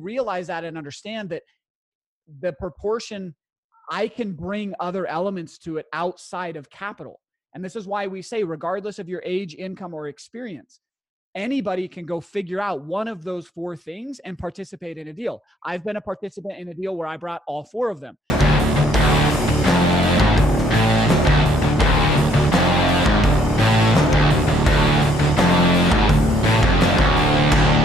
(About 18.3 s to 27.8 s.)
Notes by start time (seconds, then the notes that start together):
Already playing: D3 A3 D4
18.40 D1 D2, kick
18.58 D1 D2, open hi-hat
18.76 D1 D2
18.94 D1 D2, kick, open hi-hat
19.30 D1 D2, snare, open hi-hat
19.48 D1 D2
19.66 F1 F2, snare, open hi-hat
20.03 open hi-hat
20.20 G#1 G#2, kick
20.37 D1 D2, kick, open hi-hat
20.58 snare
20.73 A1 A2, open hi-hat
21.09 D1 D2, snare, open hi-hat
21.27 D1 D2, kick
21.43 D1 D2, open hi-hat
21.61 D1 D2
21.80 D1 D2, kick, open hi-hat
22.15 D1 D2, open hi-hat
22.33 D1 D2
22.51 F1 F2, snare, open hi-hat
22.88 open hi-hat
23.06 G#1 G#2, kick
23.24 D1 D2, kick, open hi-hat
23.59 A1 A2, open hi-hat
23.94 D1 D2, snare, open hi-hat
24.11 D1 D2, kick
24.29 D1 D2, open hi-hat
24.47 D1 D2
24.65 D1 D2, kick, open hi-hat
25.02 D1 D2, open hi-hat
25.19 D1 D2
25.37 F1 F2, snare, open hi-hat
25.74 open hi-hat
25.91 G#1 G#2, kick
26.09 D1 D2, kick, open hi-hat
26.43 A1 A2, open hi-hat
26.62 F1 F2, kick
26.81 snare, open hi-hat
26.98 D1 D2, kick
27.16 open hi-hat
27.52 D1 D2, kick, crash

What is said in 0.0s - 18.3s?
realize that and understand that the proportion I can bring other elements to it outside of capital. And this is why we say regardless of your age, income or experience, anybody can go figure out one of those four things and participate in a deal. I've been a participant in a deal where I brought all four of them.